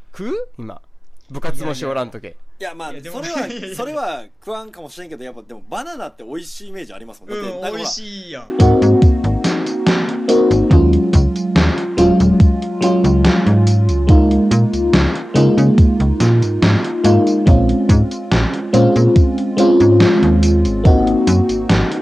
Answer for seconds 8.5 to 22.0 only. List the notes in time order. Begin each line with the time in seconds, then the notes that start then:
Already playing: A#3 C4 D#4 F#4
8.58 G#2 A#3 C4 D#4 F#4, kick, closed hi-hat, tambourine
8.82 G#2, closed hi-hat, tambourine
9.02 kick, closed hi-hat, tambourine
9.24 G#1, closed hi-hat
9.44 snare, closed hi-hat, tambourine
9.66 closed hi-hat, tambourine
9.87 snare, closed hi-hat, tambourine
10.09 closed hi-hat
10.28 A#3 C4 D#4 F#4, closed hi-hat, tambourine
10.51 G#1, closed hi-hat, tambourine
10.70 D#2 F#3 G#3 C#4 F4, kick, closed hi-hat, tambourine
10.93 closed hi-hat
11.13 C#2, kick, closed hi-hat, tambourine
11.35 closed hi-hat, tambourine
11.55 D#2, snare, closed hi-hat, tambourine
11.77 closed hi-hat
11.97 D#1 F#3 G#3 C#4 F4, closed hi-hat, tambourine
12.20 D#1, closed hi-hat, tambourine
12.40 kick, closed hi-hat, tambourine
12.62 closed hi-hat
12.81 F#3 G#3 C#4 F4, closed hi-hat, tambourine
13.04 C#2, closed hi-hat, tambourine
13.25 snare, closed hi-hat, tambourine
13.46 G#2, closed hi-hat
13.67 closed hi-hat, tambourine
13.89 C#2, closed hi-hat, tambourine
14.07 G#3 A#3 D#4 F4, kick, closed hi-hat, tambourine
14.31 closed hi-hat
14.51 A#2, closed hi-hat, tambourine
14.73 C#2, closed hi-hat, tambourine
14.93 C#2, snare, closed hi-hat, tambourine
15.16 closed hi-hat
15.34 C#3 G#3 A#3 D#4 F4, closed hi-hat, tambourine
15.57 C#3, closed hi-hat, tambourine
15.78 kick, closed hi-hat, tambourine
16.00 C#2, closed hi-hat
16.20 A#2, snare, closed hi-hat, tambourine
16.42 G#2, closed hi-hat, tambourine
16.62 G#2, snare, closed hi-hat, tambourine
16.84 closed hi-hat
17.04 G#2 G#3 A#3 D#4 F4, closed hi-hat, tambourine
17.27 closed hi-hat, tambourine
17.46 A#1 G#3 C4 C#4 F4, kick, closed hi-hat, tambourine
17.69 closed hi-hat
17.89 G#2, kick, closed hi-hat, tambourine
18.11 closed hi-hat, tambourine
18.32 A#1, snare, closed hi-hat, tambourine
18.53 closed hi-hat
18.73 A#2 G#3 C4 C#4 F4, closed hi-hat, tambourine
18.96 A#2, closed hi-hat, tambourine
19.16 kick, closed hi-hat, tambourine
19.38 closed hi-hat
19.57 G#3 C4 C#4 F4, closed hi-hat, tambourine
19.80 G#2, closed hi-hat, tambourine
20.00 snare, closed hi-hat, tambourine
20.22 D#2, closed hi-hat
20.43 closed hi-hat, tambourine
20.65 G#1, closed hi-hat, tambourine
20.84 A#3 C4 D#4 F#4, kick, closed hi-hat, tambourine
21.07 closed hi-hat
21.27 F#2, closed hi-hat, tambourine
21.49 G#1, closed hi-hat, tambourine
21.70 G#1, snare, closed hi-hat, tambourine
21.92 closed hi-hat